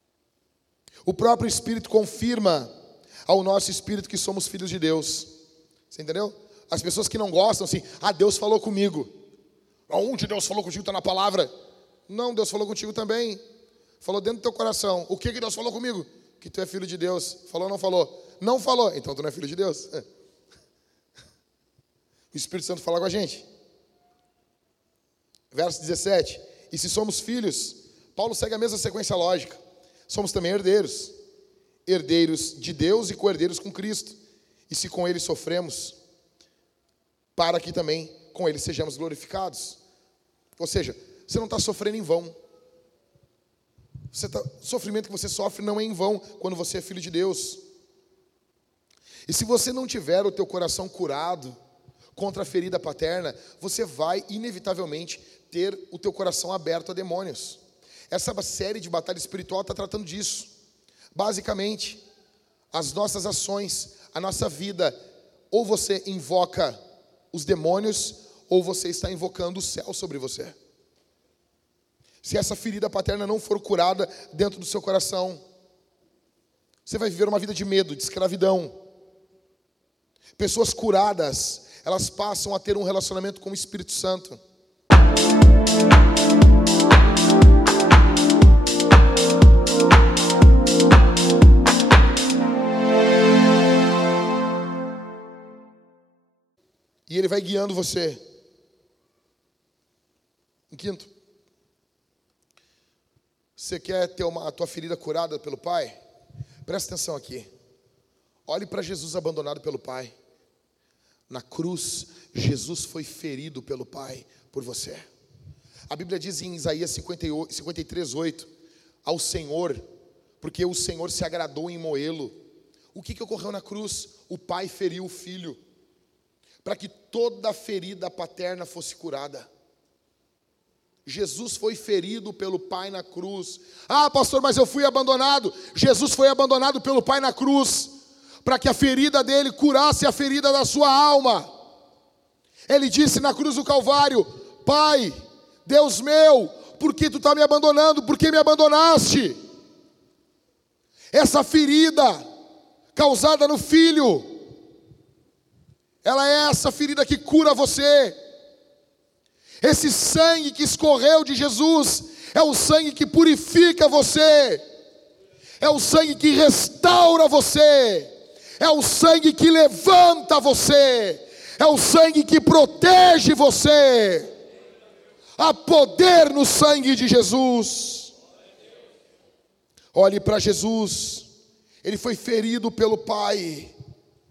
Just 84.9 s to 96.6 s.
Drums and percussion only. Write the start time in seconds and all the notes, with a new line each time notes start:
84.92 kick, clap, closed hi-hat
85.17 open hi-hat
85.30 closed hi-hat
85.42 kick, closed hi-hat
85.67 open hi-hat
85.80 closed hi-hat
85.92 kick, clap, closed hi-hat
86.17 open hi-hat
86.30 closed hi-hat
86.42 kick, closed hi-hat
86.67 open hi-hat
86.80 closed hi-hat
86.92 kick, clap, closed hi-hat
87.17 open hi-hat
87.30 closed hi-hat
87.42 kick, closed hi-hat
87.67 clap, open hi-hat
87.80 closed hi-hat
87.92 kick, clap, closed hi-hat
88.17 open hi-hat
88.30 closed hi-hat
88.42 kick, closed hi-hat
88.67 open hi-hat
88.80 closed hi-hat
88.92 kick, clap, closed hi-hat
89.17 open hi-hat
89.30 closed hi-hat
89.42 kick, closed hi-hat
89.67 open hi-hat
89.80 closed hi-hat
89.92 kick, clap, closed hi-hat
90.17 open hi-hat
90.30 closed hi-hat
90.42 kick, closed hi-hat
90.67 open hi-hat
90.80 closed hi-hat
90.92 kick, clap, closed hi-hat
91.17 open hi-hat
91.30 closed hi-hat
91.42 kick, closed hi-hat
91.67 clap, open hi-hat
91.80 closed hi-hat
91.92 kick, clap, closed hi-hat
92.17 open hi-hat
92.30 closed hi-hat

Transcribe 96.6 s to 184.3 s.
E ele vai guiando você. Em quinto, você quer ter uma, a tua ferida curada pelo Pai? Presta atenção aqui. Olhe para Jesus abandonado pelo Pai. Na cruz, Jesus foi ferido pelo Pai por você. A Bíblia diz em Isaías 58, 53, 8: Ao Senhor, porque o Senhor se agradou em moê-lo. O que, que ocorreu na cruz? O Pai feriu o filho, para que toda ferida paterna fosse curada. Jesus foi ferido pelo Pai na cruz. Ah, pastor, mas eu fui abandonado. Jesus foi abandonado pelo Pai na cruz para que a ferida dele curasse a ferida da sua alma. Ele disse na cruz do Calvário: Pai, Deus meu, por que tu está me abandonando? Por que me abandonaste? Essa ferida causada no filho, ela é essa ferida que cura você. Esse sangue que escorreu de Jesus é o sangue que purifica você, é o sangue que restaura você. É o sangue que levanta você, é o sangue que protege você. Há poder no sangue de Jesus. Olhe para Jesus, ele foi ferido pelo Pai,